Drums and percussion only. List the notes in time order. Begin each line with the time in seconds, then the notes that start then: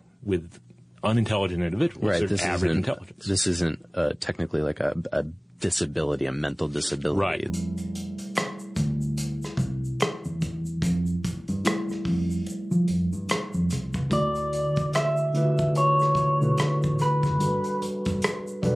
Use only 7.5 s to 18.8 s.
7.54 closed hi-hat, shaker
7.78 closed hi-hat, shaker
7.95 closed hi-hat
8.18 closed hi-hat, shaker
8.35 finger snap, cross-stick, closed hi-hat, shaker
8.59 shaker
8.76 kick, closed hi-hat, shaker
9.01 shaker
9.17 closed hi-hat, shaker
9.42 cross-stick, shaker
9.57 kick, closed hi-hat, shaker
9.85 shaker
10.00 finger snap, cross-stick, closed hi-hat, shaker
10.25 shaker
10.42 kick, closed hi-hat, shaker
10.66 shaker
10.82 kick, closed hi-hat, shaker
11.06 shaker
11.24 kick, closed hi-hat, shaker
11.48 closed hi-hat, shaker
11.65 finger snap, cross-stick, closed hi-hat, shaker
11.89 cross-stick, shaker
12.05 kick, open hi-hat
12.31 shaker
12.46 closed hi-hat, shaker
12.72 shaker
12.88 closed hi-hat
13.13 shaker
13.29 finger snap, cross-stick, closed hi-hat, shaker
13.53 shaker
13.70 cross-stick, closed hi-hat, shaker
13.93 kick, shaker
14.11 kick, closed hi-hat, shaker
14.35 closed hi-hat, shaker
14.53 closed hi-hat, shaker
14.76 kick, closed hi-hat, shaker
14.93 finger snap, cross-stick, closed hi-hat, shaker
15.17 shaker
15.35 closed hi-hat
15.58 kick, shaker
15.75 closed hi-hat, shaker
16.00 cross-stick, shaker
16.15 kick, closed hi-hat, shaker
16.42 shaker
16.57 finger snap, cross-stick, closed hi-hat, shaker
16.83 kick, shaker
16.99 cross-stick, closed hi-hat, shaker
17.23 kick, cross-stick, shaker
17.40 closed hi-hat, shaker
17.64 closed hi-hat, shaker
17.82 closed hi-hat, shaker
18.05 kick, closed hi-hat, shaker
18.22 finger snap, cross-stick, closed hi-hat, shaker
18.47 shaker
18.63 kick, closed hi-hat